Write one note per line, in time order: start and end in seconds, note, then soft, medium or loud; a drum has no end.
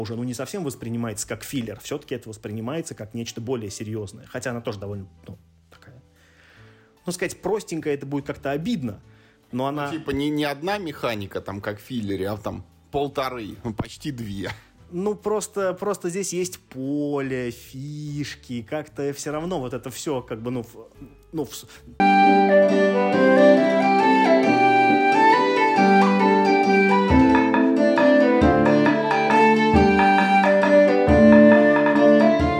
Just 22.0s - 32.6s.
22.00 22.24 G3 medium
22.00 22.24 B3 medium
22.00 22.25 D4 medium
22.00 22.26 G4 medium
22.00 22.51 G4 medium
22.00 22.58 G4 medium
22.00 22.50 G5 loud
22.24 22.68 G3 medium
22.24 22.68 B3 medium
22.24 22.69 D4 medium
22.24 22.71 G4 medium
22.49 22.68 D4 medium
22.49 22.68 D5 medium
22.62 22.68 E4 soft
22.68 23.12 G3 medium
22.68 23.13 B3 medium
22.68 23.09 D4 medium
22.68 22.92 D4 medium
22.68 23.13 D4 medium
22.68 23.14 G4 medium
22.68 22.74 E5 medium
22.73 22.92 D5 medium
22.93 23.14 B3 medium
22.93 23.11 B4 medium
23.11 23.56 C3 medium
23.11 23.56 E3 medium
23.11 23.57 G3 medium
23.11 23.37 C4 medium
23.11 23.35 C4 medium
23.11 23.57 C4 medium
23.11 23.59 G4 medium
23.11 23.38 C5 medium
23.36 23.55 D4 medium
23.36 23.55 D5 loud
23.56 23.98 E3 medium
23.56 24.01 G3 medium
23.56 24.01 C4 medium
23.56 23.83 E4 medium
23.56 23.63 E4 medium
23.56 24.02 G4 medium
23.56 23.82 E5 medium
23.64 23.69 E4 medium
23.70 23.82 E4 medium
23.80 24.02 G4 medium
23.80 23.98 G4 medium
23.80 24.01 G5 medium
23.99 24.25 E3 medium
23.99 24.26 G3 soft
23.99 24.25 C4 medium
23.99 24.23 A4 medium
23.99 24.27 A4 medium
23.99 24.27 A5 loud
24.03 24.24 G4 medium
24.24 24.46 G3 soft
24.24 24.45 C4 soft
24.24 24.43 E4 medium
24.24 24.40 E4 medium
24.24 24.44 G4 medium
24.24 24.44 E5 medium
24.39 24.47 A4 medium
24.43 24.89 E2 medium
24.43 24.89 B2 medium
24.43 24.87 E3 medium
24.43 24.89 B3 medium
24.43 25.12 G4 loud
24.43 25.16 G4 medium
24.43 25.17 G5 loud
24.47 24.90 D4 medium
24.47 24.90 G4 medium
24.89 25.13 E3 medium
24.89 25.14 B3 medium
24.89 25.13 D4 medium
24.89 25.12 G4 medium
25.12 25.32 E3 soft
25.12 25.34 B3 soft
25.12 25.33 D4 soft
25.12 25.33 G4 soft
25.12 25.30 A4 loud
25.12 25.35 A4 medium
25.12 25.34 A5 loud
25.30 25.77 E3 medium
25.30 25.56 B4 medium
25.30 25.58 B4 loud
25.30 25.58 B5 loud
25.35 25.77 B3 medium
25.35 25.77 D4 soft
25.35 25.77 G4 medium
25.56 25.75 A4 medium
25.56 25.79 A5 loud
25.75 26.19 G3 medium
25.75 26.20 B3 medium
25.75 26.21 D4 medium
25.75 26.01 G4 medium
25.75 25.99 G4 medium
25.75 26.22 G4 medium
25.75 26.04 G5 loud
26.00 26.21 B4 medium
26.00 26.19 B4 loud
26.00 26.08 D6 medium
26.07 26.23 B5 loud
26.19 26.45 G3 medium
26.19 26.46 B3 medium
26.19 26.46 D4 medium
26.19 26.46 G4 medium
26.19 26.46 A4 medium
26.19 26.44 A4 medium
26.19 26.48 A5 medium
26.45 26.66 D4 soft
26.45 26.62 G4 medium
26.45 26.63 G4 medium
26.45 26.66 G4 soft
26.45 26.65 G5 medium
26.49 26.65 B3 soft
26.63 27.09 G3 medium
26.63 27.10 B3 medium
26.63 27.10 D4 medium
26.63 26.87 G4 medium
26.63 26.92 G4 medium
26.63 26.93 G5 loud
26.67 27.10 G4 medium
26.89 27.07 B4 medium
26.89 27.12 B4 medium
26.89 27.11 B5 medium
27.08 27.53 A2 medium
27.08 27.52 E3 medium
27.08 27.55 A3 medium
27.08 27.52 C4 medium
27.08 27.54 E4 medium
27.08 27.18 A4 medium
27.08 27.22 A4 medium
27.08 27.49 A5 medium
27.08 bodhran medium
27.19 27.28 A4 medium
27.19 27.33 B4 medium
27.29 27.47 A4 medium
27.29 27.49 A4 medium
27.35 bodhran medium
27.53 27.78 E3 medium
27.53 27.79 A3 medium
27.53 27.78 C4 medium
27.53 27.78 E4 medium
27.53 bodhran medium
27.77 27.98 A3 soft
27.77 27.95 D4 medium
27.77 27.98 E4 soft
27.77 27.96 D5 medium
27.81 27.97 C4 soft
27.96 28.42 E3 medium
27.96 28.40 A3 medium
27.96 28.41 C4 medium
27.96 28.20 D4 medium
27.96 28.25 D5 medium
27.96 bodhran medium
28.01 28.42 E4 medium
28.20 28.39 B3 medium
28.20 28.43 B3 medium
28.20 28.43 B4 medium
28.41 28.85 D2 medium
28.41 28.85 A2 medium
28.41 28.85 D3 medium
28.41 28.85 A3 medium
28.41 28.65 C4 medium
28.41 28.66 C4 medium
28.41 28.87 D4 medium
28.41 28.86 F4 medium
28.41 28.68 C5 medium
28.41 bodhran medium
28.65 28.84 D4 medium
28.65 28.88 D4 medium
28.65 28.88 D5 medium
28.65 bodhran medium
28.85 29.28 D3 medium
28.85 29.28 A3 medium
28.85 29.30 D4 medium
28.85 29.08 E4 medium
28.85 29.28 E4 medium
28.85 29.03 E5 medium
28.85 bodhran medium
29.03 29.13 A5 medium
29.11 29.29 G4 medium
29.11 29.30 G5 loud
29.11 bodhran medium
29.26 29.74 D3 medium
29.26 29.74 A3 medium
29.26 29.55 A4 medium
29.26 29.31 B4 medium
29.26 bodhran medium
29.30 29.75 D4 medium
29.30 29.75 F4 medium
29.30 29.53 A4 loud
29.30 29.54 A5 loud
29.56 29.75 A4 medium
29.56 29.77 A5 medium
29.73 30.18 G3 medium
29.73 30.18 B3 medium
29.73 30.21 D4 medium
29.73 30.45 G4 medium
29.73 30.19 G4 medium
29.73 30.40 G4 loud
29.73 30.47 G5 loud
29.73 bodhran medium
29.99 bodhran medium
30.18 30.61 G3 medium
30.18 30.62 B3 medium
30.18 30.64 D4 medium
30.18 30.64 G4 medium
30.18 bodhran medium
30.43 30.60 D4 medium
30.43 30.62 D4 medium
30.43 30.63 D5 medium
30.43 bodhran medium
30.62 30.87 G3 medium
30.62 30.88 B3 soft
30.62 30.85 D4 medium
30.62 30.88 D4 medium
30.62 30.86 G4 medium
30.62 30.68 E5 medium
30.62 bodhran medium
30.67 30.90 D5 medium
30.87 31.08 B3 medium
30.87 31.05 B3 medium
30.87 31.07 B3 soft
30.87 31.06 D4 soft
30.87 31.06 G4 medium
30.87 31.09 B4 medium
31.06 31.50 D2 medium
31.06 31.51 A2 medium
31.06 31.49 D3 medium
31.06 31.50 A3 medium
31.06 31.94 D4 medium
31.06 31.51 D4 medium
31.06 31.92 D4 medium
31.06 31.51 F4 medium
31.06 31.95 D5 medium
31.06 bodhran medium
31.32 bodhran medium
31.49 31.93 D3 medium
31.49 31.93 A3 medium
31.49 31.95 D4 medium
31.49 31.95 F4 medium
31.49 bodhran medium
31.76 bodhran medium
31.86 bodhran medium
31.93 32.19 D3 medium
31.93 32.19 A3 medium
31.93 32.22 D4 medium
31.93 32.19 D4 medium
31.93 32.18 D4 medium
31.93 32.18 F4 medium
31.93 32.23 D5 medium
31.93 bodhran soft
32.19 32.38 D3 soft
32.19 32.38 A3 soft
32.19 32.39 D4 medium
32.19 32.38 E4 medium
32.19 32.42 E4 medium
32.19 32.39 F4 medium
32.19 32.41 E5 medium
32.19 bodhran soft
32.39 32.60 D2 medium
32.39 32.60 A2 medium
32.39 32.60 D3 medium
32.39 32.60 A3 medium
32.39 32.60 D4 medium
32.39 32.60 F4 medium
32.39 32.60 F5 loud
32.39 bodhran medium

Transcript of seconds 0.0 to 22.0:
уже ну, не совсем воспринимается как filler. Все-таки это воспринимается как нечто более серьезное. Хотя она тоже довольно, ну, такая... Ну, сказать, простенькая это будет как-то обидно, но она... Ну, типа не, не одна механика, там, как в филлере, а там полторы, ну, почти две ну, просто, просто здесь есть поле, фишки, как-то все равно вот это все, как бы, ну, ну, в,